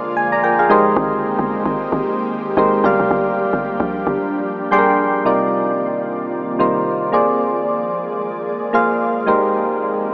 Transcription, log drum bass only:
0.97 G#1
1.39 G1
1.66 G#1
1.92 G#1
2.57 G#1
2.84 G1
3.00 F1
3.11 G1
3.53 G1
3.80 A#1
4.07 G1

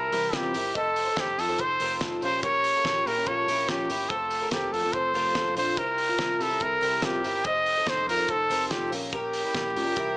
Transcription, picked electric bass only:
0.12 C2
0.34 C2
0.54 G1
0.76 F1
1.17 F1
1.38 F2
1.59 F1
1.80 F1
2.01 F1
2.22 A#1
2.85 A#1
3.06 A#2
3.27 A#1
3.47 A#1
3.69 A#1
3.89 G1
4.10 F1
4.51 F1
4.73 F2
4.94 F1
5.13 F1
5.35 F1
5.55 A#1
5.77 C2
6.19 C2
6.40 C3
6.61 C2
6.81 C2
7.03 C2
7.24 G1
7.45 F1
7.87 F1
8.07 F2
8.29 F1
8.50 F1
8.71 F1
8.91 A#1
9.55 A#1
9.76 A#2
9.97 C2

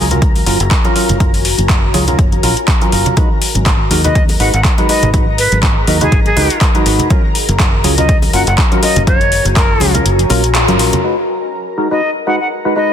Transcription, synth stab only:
0.11 F#3 C#4 F4 A#4
0.47 F#3 C#4 F4 A#4
0.85 F#3 C#4 F4 A#4
0.96 F#3 C#4 F4 A#4
1.20 F#3 C#4 F4 A#4
1.94 F#3 C#4 F4 G#4
2.08 F#3 C#4 F4 A#4
2.43 F#3 C#4 F4 A#4
2.82 F#3 C#4 F4 A#4
2.92 F#3 C#4 F4 A#4
3.17 G#3 D#4 F#4 B4
3.91 G#3 D#4 F#4 A#4
4.04 G#3 D#4 F#4 B4
4.40 G#3 D#4 F#4 B4
4.78 G#3 D#4 F#4 B4
4.89 G#3 D#4 F#4 B4
5.14 G#3 D#4 F#4 B4
5.88 G#3 D#4 F#4 A#4
6.01 G#3 D#4 F#4 B4
6.37 G#3 D#4 F#4 B4
6.75 G#3 D#4 F#4 B4
6.86 G#3 D#4 F#4 B4
7.10 F#3 C#4 F4 A#4
7.84 F#3 C#4 F4 G#4
7.98 F#3 C#4 F4 A#4
8.34 F#3 C#4 F4 A#4
8.72 F#3 C#4 F4 A#4
8.83 F#3 C#4 F4 A#4
9.07 F#3 C#4 F4 A#4
9.81 F#3 C#4 F4 G#4
9.95 F#3 C#4 F4 A#4
10.30 F#3 C#4 F4 A#4
10.68 F#3 C#4 F4 A#4
10.79 F#3 C#4 F4 A#4
11.04 G#3 D#4 F#4 B4
11.78 G#3 D#4 F#4 A#4
11.91 G#3 D#4 F#4 B4
12.27 G#3 D#4 F#4 B4
12.65 G#3 D#4 F#4 B4
12.76 G#3 D#4 F#4 B4

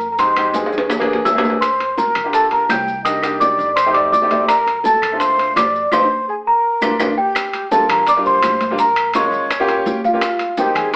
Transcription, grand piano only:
0.19 G#3 C4 D#4 G4
0.36 G#3 C4 D#4 G4
0.99 A#3 B3 D4 G#4
1.35 A#3 B3 D4 G#4
1.45 A#3 B3 D4 G#4
2.24 A#3 D4 F4 G4
3.05 A#3 D4 D#4 G4
3.22 A#3 D4 D#4 G4
3.86 A3 C4 D#4 G4
4.22 A3 C4 D#4 G4
4.31 A3 C4 D#4 G4
5.12 A3 C4 D4 F4
5.93 C4 D#4 F4
6.82 A#3 D4 F4
7.00 A#3 D4 F4
7.71 G3 A#3 D4 F4
8.17 G3 A#3 D4 F4
8.71 G3 A#3 D4 F4
9.15 G#3 A#3 C#4 F4
9.60 A#3 C#4 F4 G4
10.13 A#3 C#4 F4 G4
10.59 A#3 C4 D#4 G4

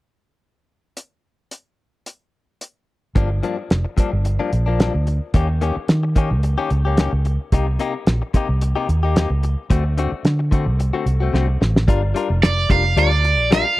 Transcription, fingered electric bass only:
3.16 G1
3.71 F1
3.98 muted fingered electric bass stroke
4.13 G1
4.53 A#1
4.95 D2
5.34 D#2
5.77 muted fingered electric bass stroke
5.89 D#3
6.31 C#2
6.71 C#2
7.13 C#2
7.53 C2
8.07 A#1
8.34 muted fingered electric bass stroke
8.49 C2
8.89 D#2
9.30 C#2
9.71 D2
10.12 muted fingered electric bass stroke
10.25 D3
10.66 C2
11.06 C2
11.34 C2
11.61 A1
11.88 G1
12.30 F1
12.70 F1
12.97 D2
13.39 A#1

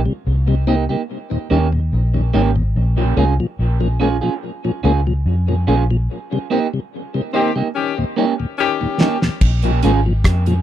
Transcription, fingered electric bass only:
0.27 C2
1.51 D#2
1.93 A#1
2.35 G#1
2.76 A#1
3.17 C2
3.59 A#1
4.84 C#2
5.26 F2
5.68 A#1
9.42 A#1
9.84 G#1
10.25 F2

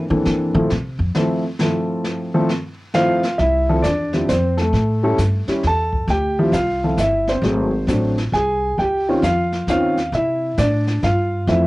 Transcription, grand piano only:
0.10 E3 A#3 C4 D4 A4
0.55 F3 A3 C4 E4 A4
1.15 F3 A3 C4 E4 A4
1.61 F3 A3 C4 E4 A4
2.34 F3 A3 C4 E4 A4
2.94 F3 A3 C4 E4 F4 C5 F5
3.38 E4 E5
3.69 F3 C4 E4 A4
3.83 D5
3.87 D4
4.14 F3 C4 E4 G4
4.29 C5
4.33 C4
4.57 A4
4.62 A3
5.03 G3 C#4 E4 A4
5.48 G3 C#4 E4 G4
5.66 A4 A5
6.10 G4 G5
6.39 F3 C4 E4 G4
6.53 F4 F5
6.84 F3 C4 E4 A4
7.00 E4 E5
7.29 C4 C5
7.44 F#3 A3 C4 G#4
7.88 F#3 A3 C4 D4
8.34 G#4 G#5
8.79 G4 G5
9.09 D#3 C4 C#4 F4
9.24 F4 F5
9.69 D#3 C4 C#4 F4 F5
10.15 E4 E5
10.58 D4 D5
11.04 F4 F5
11.48 E3 A3 C4 E4 F4 E5

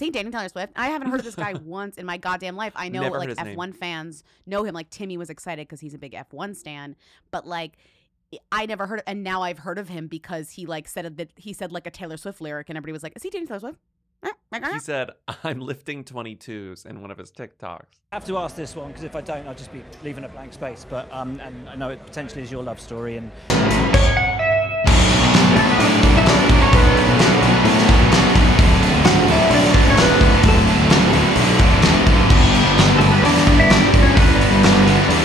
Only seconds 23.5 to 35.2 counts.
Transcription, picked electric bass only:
Already playing: A2
23.70 A1
24.87 B1
25.21 B1
25.55 B1
25.78 A2
26.14 B1
26.49 B1
26.73 B1
27.08 B1
27.41 B1
27.64 A2
28.00 B1
28.35 B1
28.58 D1
28.93 D1
29.28 D1
29.51 B1
29.86 D1
30.21 D1
30.43 D1
30.78 D1
31.12 D1
31.36 B1
31.59 D1
31.82 E1
32.07 F#1
32.30 G1
32.64 G1
32.99 G1
33.22 E2
33.57 G1
33.93 G1
34.17 G1
34.51 G1
34.86 G1
35.09 E2

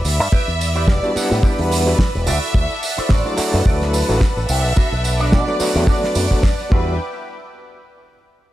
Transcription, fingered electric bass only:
0.05 D2
0.20 G2
0.48 E2
0.88 E1
1.16 muted fingered electric bass stroke
1.31 A2
1.59 E2
2.15 E1
2.27 D2
2.54 D2
2.98 muted fingered electric bass stroke
3.10 A1
3.38 muted fingered electric bass stroke
3.54 F#2
3.66 D2
4.09 A1
4.37 A1
4.49 C2
4.65 B1
4.92 B1
5.33 B2
5.60 muted fingered electric bass stroke
5.75 E2
6.16 F#2
6.72 E2

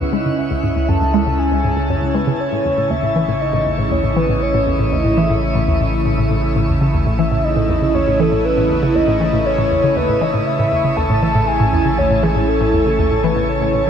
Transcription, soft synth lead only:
Already playing: B4
0.13 D#5
0.38 E5
0.89 A5
1.39 G#5
1.90 C#5
2.15 B4
2.40 C#5
2.91 E5
3.41 D#5
3.92 C#5
4.17 B4
4.42 C#5
4.92 D#5
5.18 E5
7.19 E5
7.44 D#5
7.95 C#5
8.20 A4
8.45 B4
8.96 D#5
9.46 C#5
9.96 B4
10.22 D#5
10.47 E5
10.97 A5
11.47 G#5
11.98 C#5
12.23 G#4
12.48 A4
13.24 B4
13.49 C#5

